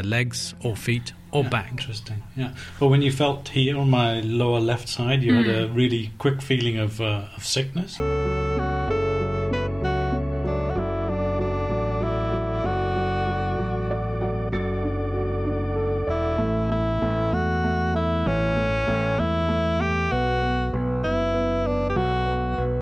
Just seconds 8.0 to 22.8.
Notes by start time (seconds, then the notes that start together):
Already playing: C#2 F#3 C#4 A4 C#5 F#5 C#6
8.25 F#3
8.56 C#4 F#4
8.87 F#1 C#3 A4 E5
9.20 F#3
9.51 C#4 B4
9.81 C#2 F#3 F#4
10.12 C#4
10.44 F#3 D4
10.70 F#4
10.75 F#1 F#3 E4 D5 F#5 D6
11.07 F#3 D4
11.39 F#3 D4
11.69 A1 F#3
12.00 F#3 E4
12.32 F#3
12.64 F#1 F#3 F#4
12.95 F#3
13.27 F#3
13.58 A1 F#3
13.90 F#3 D5
14.21 F#3 F#5
14.52 F#1 F#3 A4 D5 F#5 D6
14.83 D4
15.14 F#4
15.45 D4
15.76 A4
16.07 E1 E4 D5
16.38 A1 A3
16.70 A3 E4
17.02 A1 A3
17.32 E2 A3 F#4
17.64 A3
17.94 A3 E4
18.26 A1 E3 C#4
18.56 A3
18.87 A1 A3
19.18 E2 A3 E4
19.49 A3
19.80 A3 G4
20.11 B1 B3 F#4
20.42 B3
20.73 B1 B3
21.04 F#1 B3 E4
21.34 B3
21.65 B3 D4
21.89 G4
21.96 B1 F#3 F#4
22.26 B3
22.58 B1 B3